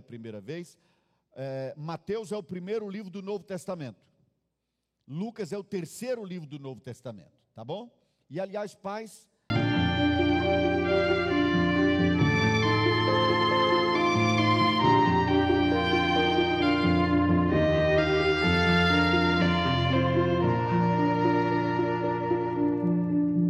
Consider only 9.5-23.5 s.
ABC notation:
X:1
M:3/4
L:1/16
Q:1/4=67
K:Bb
V:1 name="Violin"
g6 f2 d4 | d'2 c'6 d'2 c'2 | b2 g6 f2 z2 | e2 f6 d2 c2 |
B8 z4 |]
V:2 name="Cello"
D4 G4 F2 G2 | A8 F4 | G4 F2 E2 F4 | G4 A2 B2 F4 |
D8- D2 z2 |]
V:3 name="Grand piano"
B,,, F,, D F d F d F D F,, D F,, | A,,, A,, E F c F c F E A,, E A,, | B,,, F,, D F B F B F D F,, D F,, | E,, E, E G F,, F, D F F,, C, C F |
B,, F, D F B F B F D F, D F, |]